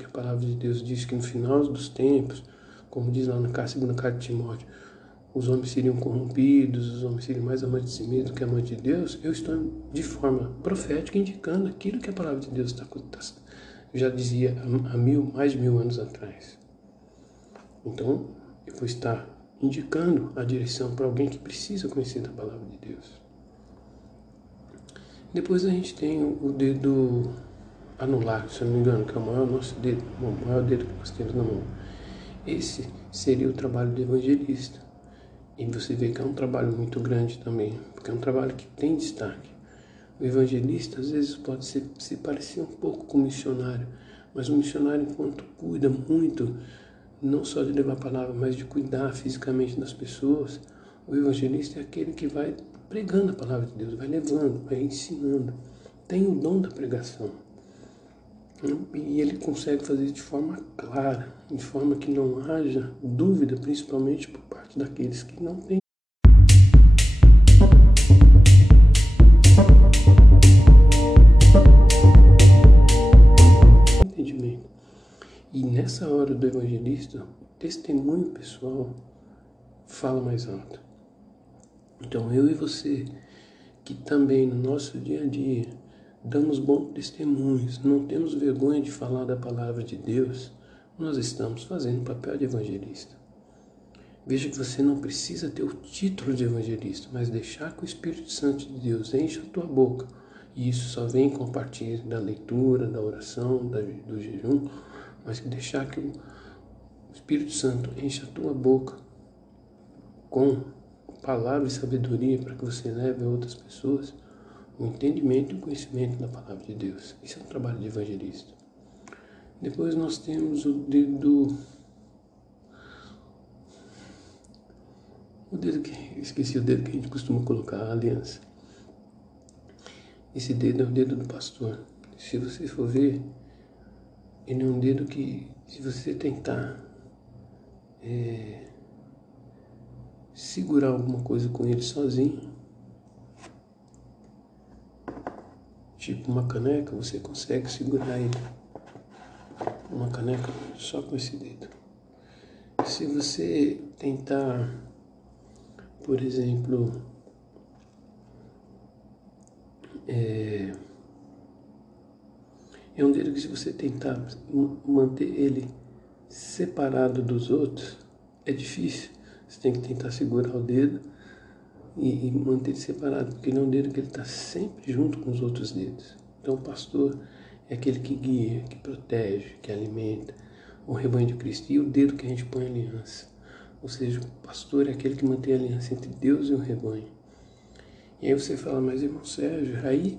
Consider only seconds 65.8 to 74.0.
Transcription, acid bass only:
66.25 66.29 G2 medium
66.38 66.44 G2 medium
66.49 66.64 G2 medium
66.62 66.66 A2 medium
66.74 66.78 D3 medium
67.23 67.27 A#2 medium
67.48 67.58 G2 medium
67.61 67.64 G3 medium
67.72 67.77 D3 medium
68.10 68.16 G2 medium
68.21 68.26 G2 medium
68.34 68.41 G2 medium
68.46 68.61 G2 medium
68.59 68.63 A2 medium
68.70 68.75 D3 medium
69.20 69.24 A#2 medium
69.44 69.55 G2 medium
69.58 69.61 G3 loud
69.69 69.73 D3 medium
70.07 70.13 G2 medium
70.18 70.22 G2 medium
70.31 70.38 G2 medium
70.43 70.57 G2 medium
70.56 70.60 A2 medium
70.67 70.72 D3 medium
71.16 71.21 A#2 medium
71.41 71.52 G2 medium
71.54 71.58 G3 medium
71.66 71.70 D3 medium
72.03 72.10 G2 medium
72.15 72.19 G2 medium
72.28 72.34 G2 medium
72.40 72.54 G2 medium
72.53 72.56 A2 medium
72.64 72.68 D3 medium
73.13 73.18 A#2 medium
73.38 73.52 F2 medium
73.51 73.55 G2 medium
73.62 73.73 A#2 medium

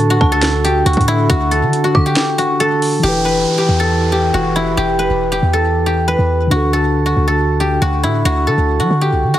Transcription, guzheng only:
0.00 0.21 E4 loud
0.00 0.32 A4 medium
0.00 1.17 B4 medium
0.10 0.70 F#4 medium
0.32 1.51 A4 medium
0.64 0.92 G4 medium
0.86 1.29 F#4 medium
1.08 3.69 E4 loud
1.30 1.84 F#4 loud
1.51 2.60 A4 medium
1.84 2.12 F#4 medium
2.06 2.44 G4 medium
2.38 3.09 F#4 medium
2.60 3.79 A4 medium
3.03 3.57 G4 loud
3.25 4.99 B4 medium
3.58 4.12 G4 medium
3.80 5.53 A4 medium
4.12 4.40 G4 medium
4.34 4.83 F#4 medium
4.56 7.17 E4 medium
4.77 5.31 G4 loud
4.99 6.07 B4 medium
5.32 5.86 G4 medium
5.53 6.73 A4 medium
5.86 6.57 G4 medium
6.08 8.13 B4 medium
6.51 7.05 F#4 loud
6.73 7.27 A4 medium
7.06 7.66 F#4 medium
7.28 8.47 A4 medium
7.60 7.88 G4 medium
7.82 8.25 F#4 medium
8.03 9.38 E4 medium
8.25 8.79 F#4 loud
8.47 9.38 A4 medium
8.80 9.07 F#4 medium
9.01 9.38 G4 medium
9.34 9.38 F#4 medium

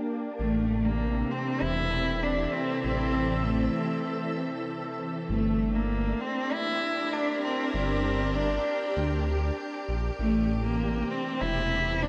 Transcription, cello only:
0.39 0.87 A3 loud
0.85 1.33 A#3 loud
1.31 1.63 C4 loud
1.62 2.25 E4 loud
2.23 2.55 D4 loud
2.54 2.84 C4 loud
2.84 3.47 C4 loud
3.45 4.07 A3 medium
5.29 5.77 A3 loud
5.75 6.23 A#3 loud
6.21 6.53 C4 loud
6.52 7.14 E4 loud
7.13 7.43 D4 loud
7.44 7.72 C4 loud
7.74 8.37 C4 loud
8.35 8.96 D4 medium
10.19 10.62 A3 loud
10.65 11.12 A#3 loud
11.11 11.43 C4 loud
11.41 12.04 E4 loud
12.03 12.09 D4 loud

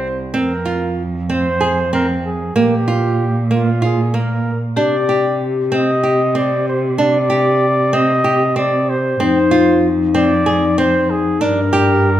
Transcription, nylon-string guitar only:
0.34 0.52 C4 medium
0.65 1.02 F4 medium
1.30 1.47 C4 medium
1.61 1.79 G#4 medium
1.93 2.29 C4 medium
2.56 2.74 A#3 medium
2.88 3.24 F4 medium
3.51 3.69 A#3 medium
3.82 4.00 F4 medium
4.14 4.50 A#3 medium
4.77 4.95 D4 medium
5.09 5.45 G4 medium
5.72 5.90 C4 medium
6.03 6.21 G4 medium
6.35 6.71 C4 medium
6.98 7.16 D4 medium
7.30 7.66 G4 medium
7.93 8.11 C4 medium
8.24 8.42 G4 medium
8.56 8.92 C4 medium
9.20 9.38 C4 medium
9.51 9.87 F4 medium
10.15 10.32 C4 medium
10.46 10.64 G#4 medium
10.78 11.14 C4 medium
11.41 11.59 D4 medium
11.73 12.09 G4 medium

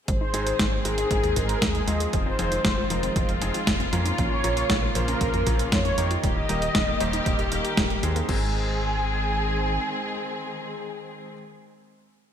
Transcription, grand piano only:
0.34 0.52 G#2 medium
0.34 0.52 G#3 medium
0.34 0.52 C4 medium
0.34 0.52 D#4 medium
0.34 0.52 G#4 medium
0.85 1.33 G#2 medium
0.85 1.33 G#3 medium
0.85 1.33 C4 medium
0.85 1.33 D#4 medium
0.85 1.33 A#4 medium
1.36 1.54 G#2 medium
1.36 1.54 G#3 medium
1.36 1.55 C4 medium
1.36 1.55 D#4 medium
1.36 1.55 G#4 medium
1.88 2.36 F3 medium
1.88 2.36 C4 medium
1.88 2.36 D#4 medium
1.88 2.36 F4 medium
1.88 2.36 G#4 medium
2.39 2.57 F3 medium
2.39 2.57 C4 medium
2.39 2.57 D#4 medium
2.39 2.57 F4 medium
2.39 2.57 G#4 medium
2.90 3.38 F3 medium
2.90 3.38 C4 medium
2.90 3.38 D#4 medium
2.90 3.38 F4 medium
2.90 3.38 A#4 medium
3.41 3.60 F3 medium
3.41 3.60 C4 medium
3.41 3.60 D#4 medium
3.41 3.60 F4 medium
3.41 3.60 G#4 medium
3.93 4.41 A#2 medium
3.93 4.41 A#3 medium
3.93 4.41 C#4 medium
3.93 4.41 F4 medium
3.93 4.41 A#4 medium
4.44 4.62 A#2 medium
4.44 4.62 A#3 medium
4.44 4.62 C#4 medium
4.44 4.62 F4 medium
4.44 4.62 A#4 medium
4.95 5.44 A#2 medium
4.95 5.44 A#3 medium
4.95 5.44 C#4 medium
4.95 5.44 F4 medium
4.95 5.44 C5 medium
5.46 5.65 A#2 medium
5.46 5.65 A#3 medium
5.46 5.65 C#4 medium
5.46 5.65 F4 medium
5.46 5.65 A#4 medium
5.98 6.46 D#3 medium
5.98 6.46 A#3 medium
5.98 6.46 D#4 medium
5.98 6.46 G4 medium
5.98 6.46 A#4 medium
6.49 6.67 D#3 medium
6.49 6.67 A#3 medium
6.49 6.67 D#4 medium
6.49 6.67 G4 medium
6.49 6.67 A#4 loud
7.00 7.49 D#3 medium
7.00 7.49 A#3 medium
7.00 7.49 D#4 medium
7.00 7.49 G4 medium
7.00 7.49 C5 medium
7.52 8.00 D#3 medium
7.52 8.00 A#3 medium
7.52 8.00 D#4 medium
7.52 8.00 G4 medium
7.52 8.00 A#4 medium
8.03 8.51 G#2 medium
8.03 8.27 G#3 medium
8.03 8.27 C4 medium
8.03 8.27 D#4 medium
8.03 8.27 G#4 medium
8.29 11.32 G#3 medium
8.29 11.32 C4 medium
8.29 11.32 D#4 medium
8.29 11.32 G#4 medium

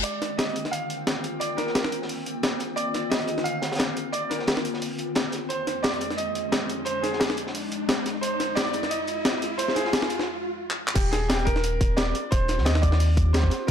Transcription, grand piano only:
0.03 0.39 D5 loud
0.37 0.73 D#5 medium
0.71 1.42 F5 loud
1.40 1.58 D5 loud
1.57 1.89 A#4 medium
2.76 3.08 D5 loud
3.10 3.46 D#5 loud
3.44 4.09 F5 loud
4.12 4.31 D5 loud
4.29 4.62 A#4 medium
5.49 5.81 C5 loud
5.83 6.15 D5 loud
6.17 6.88 D#5 loud
6.85 7.03 C5 loud
7.02 7.34 G#4 medium
8.21 8.57 C5 loud
8.55 8.91 D5 loud
8.89 9.61 D#5 loud
9.58 9.76 C5 loud
9.75 10.07 G#4 loud
10.94 11.12 G4 loud
11.11 11.30 G#4 medium
11.28 11.45 G4 medium
11.45 11.99 A#4 loud
11.97 12.32 D5 loud
12.31 12.67 C5 loud
12.65 12.83 D#5 loud
12.82 13.35 D5 loud
13.33 13.69 C5 loud
13.67 13.70 A#4 loud

